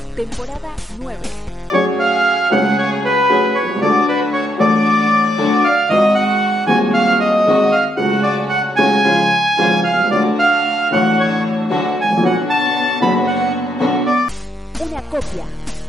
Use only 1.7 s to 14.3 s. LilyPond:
<<
  \new Staff \with { instrumentName = "Bandoneon" } { \time 4/4 \key fis \minor \tempo 4 = 114 cis''8 eis''4 fis''8 cis''8 b'4 cis''8 | d''8 b'8 cis''8 d''2 eis''8 | dis''8 fis''4 gis''8 eis''8 dis''4 eis''8 | fis''8 d''8 fis''8 gis''2 eis''8 |
d''8 eis''4 fis''8 cis''8 r4 gis''8 | fis''8 a''4 b''8 fis''8 r4 d''8 | }
  \new Staff \with { instrumentName = "String section" } { \time 4/4 \key fis \minor <a fis' gis'>4. <a fis' gis'>4. <a fis' gis'>8 r8 | <a d' fis'>4. <a d' fis'>4. <a d' fis'>8 r8 | <gis bis fis'>4. <gis bis fis'>4. <gis bis fis'>8 r8 | <cis a cis' fis'>4. <cis a cis' fis'>8 <gis cis' eis'>8 r8 <gis cis' eis'>8 r8 |
<a d' fis'>4. <a d' fis'>4. <a d' fis'>8 r8 | <b d' fis'>4. <b d' fis'>4. <b d' fis'>8 r8 | }
  \new Staff \with { instrumentName = "Grand piano" } { \clef bass \time 4/4 \key fis \minor <fis, fis a cis' gis'>4. <cis, cis fis a cis' gis'>4. <fis, fis a cis' gis'>8 r32 b,,32 bis,,32 cis,32 | <d, d fis a d' a'>4. <a,, a, fis a d' a'>4. <d, d fis a d' a'>8 r8 | <gis,, gis, dis gis bis fis'>4. <dis,, dis, dis gis bis fis'>4. <gis,, gis, dis gis bis fis'>8 r8 | <cis, cis fis a fis'>4. <cis, cis fis a fis'>8 <cis, cis eis gis eis'>8 r8 <gis,, gis, cis eis gis eis'>8 r32 b,,32 bis,,32 cis,32 |
<d, d fis a fis'>4. <a,, a, d fis a fis'>4. <d, d fis a fis'>8 r32 gis,,32 a,,32 ais,,32 | <b,, b, d fis b fis'>4. <fis,, fis, d fis b fis'>4. <b,, b, d fis b fis'>8 r8 | }
>>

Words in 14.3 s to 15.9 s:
Una copia